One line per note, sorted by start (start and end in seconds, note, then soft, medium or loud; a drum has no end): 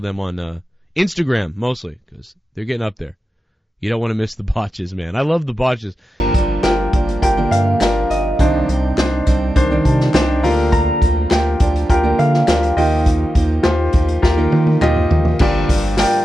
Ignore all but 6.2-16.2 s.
6.20 6.35 G2 medium
6.20 6.89 G2 medium
6.20 6.35 D3 medium
6.20 6.33 F3 loud
6.20 6.34 A#3 medium
6.20 6.35 D4 medium
6.20 6.52 F4 medium
6.20 6.36 G4 medium
6.20 6.52 G4 medium
6.20 6.52 A#4 medium
6.20 7.45 A#5 medium
6.34 6.59 G1 medium
6.34 6.92 F3 medium
6.34 6.93 A#3 medium
6.34 6.94 D4 medium
6.34 6.95 G4 medium
6.34 kick medium
6.34 closed hi-hat medium
6.63 6.88 G1 medium
6.63 7.11 F4 medium
6.63 7.10 G4 medium
6.63 7.11 A#4 medium
6.63 7.22 G5 medium
6.63 snare loud
6.63 clap medium
6.63 closed hi-hat medium
6.93 7.17 G1 medium
6.93 7.37 F3 medium
6.93 7.37 A#3 medium
6.93 7.36 D4 medium
6.93 7.36 G4 medium
6.93 kick medium
6.93 closed hi-hat medium
7.09 closed hi-hat soft
7.22 7.47 G1 loud
7.22 7.69 F4 medium
7.22 7.69 G4 medium
7.22 7.69 A#4 medium
7.22 8.77 G5 medium
7.22 kick medium
7.22 closed hi-hat medium
7.37 7.82 G2 medium
7.37 7.82 D3 medium
7.37 7.79 F3 medium
7.37 7.80 A#3 medium
7.37 7.81 D4 medium
7.37 7.81 G4 medium
7.51 7.75 G2 medium
7.51 9.18 F5 medium
7.51 closed hi-hat medium
7.80 8.05 G1 loud
7.80 8.39 F3 medium
7.80 8.40 A#3 medium
7.80 8.40 D4 medium
7.80 8.28 F4 medium
7.80 8.28 G4 medium
7.80 8.41 G4 medium
7.80 8.28 A#4 medium
7.80 snare loud
7.80 clap medium
7.80 closed hi-hat medium
8.10 8.34 G1 medium
8.10 9.88 D#5 medium
8.10 closed hi-hat medium
8.39 8.64 C2 medium
8.39 8.69 C3 medium
8.39 9.23 C3 medium
8.39 8.69 D#3 medium
8.39 8.67 G3 medium
8.39 8.68 C4 loud
8.39 8.86 D4 medium
8.39 8.69 D4 loud
8.39 8.86 D#4 medium
8.39 8.70 G4 loud
8.39 8.87 C5 medium
8.39 kick medium
8.39 closed hi-hat medium
8.68 8.93 C2 loud
8.68 9.26 G3 medium
8.68 9.26 C4 medium
8.68 9.28 D4 medium
8.68 9.28 G4 medium
8.68 closed hi-hat medium
8.98 9.22 C2 medium
8.98 9.45 D4 medium
8.98 9.45 D#4 medium
8.98 9.45 C5 medium
8.98 snare loud
8.98 clap medium
8.98 closed hi-hat medium
9.26 9.51 C2 loud
9.26 9.71 G3 medium
9.26 9.71 C4 medium
9.26 9.70 D4 medium
9.26 9.69 G4 medium
9.26 kick medium
9.26 closed hi-hat medium
9.56 9.80 C2 medium
9.56 10.03 D#3 medium
9.56 10.03 D4 medium
9.56 10.03 C5 medium
9.56 kick medium
9.56 closed hi-hat medium
9.71 10.16 C3 medium
9.71 10.16 D#3 medium
9.71 10.13 G3 medium
9.71 10.13 C4 medium
9.71 10.15 D4 medium
9.71 10.15 G4 medium
9.85 10.10 C3 loud
9.85 10.13 A5 medium
9.85 kick medium
9.85 closed hi-hat medium
10.00 snare soft
10.14 10.45 C2 loud
10.14 10.44 G3 medium
10.14 10.44 C4 medium
10.14 10.44 D4 medium
10.14 10.44 D#4 medium
10.14 10.44 G4 medium
10.14 10.44 C5 medium
10.14 10.42 G5 medium
10.14 snare medium
10.14 clap medium
10.14 closed hi-hat medium
10.43 10.92 D2 loud
10.43 11.02 D3 medium
10.43 11.28 D3 medium
10.43 11.02 F3 medium
10.43 11.03 A#3 medium
10.43 11.03 D4 medium
10.43 11.14 F4 medium
10.43 11.14 G4 medium
10.43 11.05 G4 medium
10.43 11.14 A#4 loud
10.43 10.71 F5 medium
10.43 open hi-hat medium
10.72 12.12 A#5 loud
10.72 kick medium
10.72 closed hi-hat medium
11.02 11.26 D2 loud
11.02 11.59 F3 medium
11.02 11.60 A#3 medium
11.02 11.60 D4 medium
11.02 11.62 G4 medium
11.02 kick medium
11.02 closed hi-hat medium
11.30 11.56 D2 loud
11.30 11.77 F4 medium
11.30 11.78 G4 medium
11.30 11.78 A#4 medium
11.30 11.89 G5 medium
11.30 snare medium
11.30 clap medium
11.30 closed hi-hat medium
11.59 11.85 D2 loud
11.59 12.03 F3 medium
11.59 12.03 A#3 medium
11.59 12.02 D4 medium
11.59 12.02 G4 medium
11.59 kick medium
11.59 closed hi-hat medium
11.75 closed hi-hat medium
11.89 12.14 D2 medium
11.89 12.36 F4 medium
11.89 12.36 G4 medium
11.89 12.37 A#4 medium
11.89 12.77 G5 medium
11.89 kick medium
11.89 closed hi-hat medium
12.03 12.49 D3 medium
12.03 12.45 F3 medium
12.03 12.47 A#3 medium
12.03 12.48 D4 medium
12.03 12.48 G4 medium
12.19 12.43 D3 loud
12.19 13.85 F5 medium
12.19 closed hi-hat medium
12.33 snare soft
12.47 12.72 D2 loud
12.47 12.76 F3 medium
12.47 12.76 A#3 medium
12.47 12.77 D4 medium
12.47 12.75 F4 medium
12.47 12.75 G4 medium
12.47 12.77 G4 medium
12.47 12.77 A#4 medium
12.47 snare medium
12.47 clap medium
12.47 closed hi-hat loud
12.63 closed hi-hat soft
12.77 13.25 D#2 medium
12.77 13.36 D#3 medium
12.77 13.61 D#3 medium
12.77 13.34 F3 medium
12.77 13.35 A#3 medium
12.77 13.35 D#4 medium
12.77 13.47 F4 medium
12.77 13.47 G4 medium
12.77 13.37 G4 medium
12.77 13.47 D#5 medium
12.77 14.33 G5 medium
12.77 open hi-hat medium
13.06 kick medium
13.06 closed hi-hat medium
13.35 13.60 D#2 loud
13.35 13.93 F3 medium
13.35 13.94 A#3 medium
13.35 13.94 D#4 medium
13.35 13.96 G4 medium
13.35 kick medium
13.35 closed hi-hat medium
13.63 13.89 D#2 loud
13.63 14.11 F4 medium
13.63 14.11 G4 medium
13.63 14.11 C5 medium
13.63 snare loud
13.63 clap medium
13.63 closed hi-hat medium
13.93 14.18 D#2 medium
13.93 14.37 F3 medium
13.93 14.37 A#3 medium
13.93 14.36 D#4 medium
13.93 14.36 G4 medium
13.93 kick loud
13.93 closed hi-hat medium
14.08 closed hi-hat medium
14.22 14.47 D#2 loud
14.22 14.70 F4 medium
14.22 14.70 G4 medium
14.22 14.70 A#4 medium
14.22 kick medium
14.22 snare medium
14.37 14.83 D#3 medium
14.37 14.80 F3 medium
14.37 14.81 A#3 medium
14.37 14.81 D#4 medium
14.37 14.82 G4 medium
14.52 14.77 D#3 loud
14.52 high tom medium
14.67 high tom medium
14.81 15.06 D#2 loud
14.81 15.40 F3 medium
14.81 15.40 A#3 medium
14.81 15.41 D#4 medium
14.81 15.28 F4 medium
14.81 15.28 G4 medium
14.81 15.41 G4 medium
14.81 15.28 D#5 loud
14.81 clap medium
14.81 mid tom medium
14.96 mid tom medium
15.10 15.35 D#2 medium
15.10 floor tom loud
15.25 floor tom medium
15.39 15.64 G1 loud
15.39 15.69 G2 medium
15.39 16.24 G2 medium
15.39 15.70 D3 loud
15.39 15.68 F3 loud
15.39 15.69 A#3 loud
15.39 15.70 D4 medium
15.39 15.87 F4 medium
15.39 15.87 G4 medium
15.39 15.70 G4 loud
15.39 15.87 A#4 medium
15.39 15.87 D5 loud
15.39 kick loud
15.39 crash medium
15.69 16.05 G1 loud
15.69 16.24 F3 medium
15.69 16.24 A#3 medium
15.69 16.24 D4 medium
15.69 16.24 G4 medium
15.69 kick medium
15.69 hi-hat pedal medium
15.69 open hi-hat medium
15.97 16.24 F4 medium
15.97 16.24 G4 medium
15.97 16.24 A#4 medium
15.97 16.24 D5 medium
15.97 16.24 G5 medium
15.97 snare loud
15.97 clap loud
15.97 hi-hat pedal medium
15.97 open hi-hat medium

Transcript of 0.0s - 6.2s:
them on uh, Instagram mostly because they're getting up there. You don't want to miss the botches, man. I love the botches.